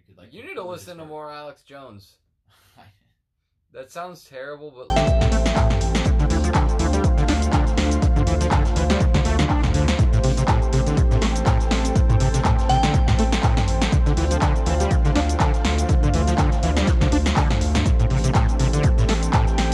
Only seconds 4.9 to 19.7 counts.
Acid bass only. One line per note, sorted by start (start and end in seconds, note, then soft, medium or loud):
4.96 5.09 D3 medium
5.07 5.12 A2 medium
5.21 5.27 A2 loud
5.32 5.36 A3 loud
5.56 5.68 A2 medium
6.06 6.10 D3 medium
6.19 6.25 D3 loud
6.30 6.38 E3 medium
6.44 6.50 F3 medium
6.55 6.66 D3 medium
6.79 6.87 E3 medium
6.93 7.05 G3 medium
7.04 7.08 D3 medium
7.18 7.24 D3 loud
7.28 7.33 D4 loud
7.53 7.64 D3 medium
8.02 8.07 D3 medium
8.16 8.22 D3 loud
8.27 8.34 E3 medium
8.41 8.47 F3 medium
8.51 8.63 D3 medium
8.76 8.84 E3 medium
8.90 9.02 G3 medium
9.01 9.05 D3 medium
9.15 9.20 D3 loud
9.25 9.37 A3 loud
9.39 9.45 D3 medium
9.50 9.61 D4 medium
9.64 9.73 D2 medium
9.74 9.86 D3 medium
9.99 10.04 A2 medium
10.13 10.19 A2 loud
10.24 10.31 C3 medium
10.37 10.43 C3 medium
10.48 10.60 A2 medium
10.73 10.80 C3 medium
10.87 10.99 D3 medium
10.97 11.02 A2 medium
11.11 11.17 A2 loud
11.22 11.26 A3 loud
11.47 11.58 A2 medium
11.96 12.00 A2 medium
12.10 12.15 A2 loud
12.20 12.28 C3 medium
12.34 12.40 C3 medium
12.45 12.56 A2 medium
12.69 12.77 C3 medium
12.83 12.96 D3 medium
12.94 12.99 A2 medium
13.08 13.14 A2 loud
13.19 13.23 A3 loud
13.43 13.55 A2 medium
13.92 13.97 D3 medium
14.06 14.12 D3 loud
14.17 14.25 E3 medium
14.31 14.37 F3 medium
14.42 14.53 D3 medium
14.66 14.74 E3 medium
14.80 14.92 G3 medium
14.91 14.95 D3 medium
15.05 15.11 D3 loud
15.15 15.20 D4 loud
15.40 15.51 D3 medium
15.89 15.94 D3 medium
16.03 16.09 D3 loud
16.14 16.21 E3 medium
16.28 16.33 F3 medium
16.38 16.50 D3 medium
16.63 16.71 E3 medium
16.77 16.89 G3 medium
16.87 16.92 D3 medium
17.01 17.07 D3 loud
17.12 17.17 D4 loud
17.37 17.48 D3 medium
17.86 17.90 A2 medium
18.00 18.06 A2 loud
18.10 18.18 C3 medium
18.24 18.30 C3 medium
18.35 18.46 A2 medium
18.59 18.67 C3 medium
18.73 18.86 D3 medium
18.84 18.89 A2 medium
18.98 19.04 A2 loud
19.09 19.13 A3 loud
19.33 19.45 A2 medium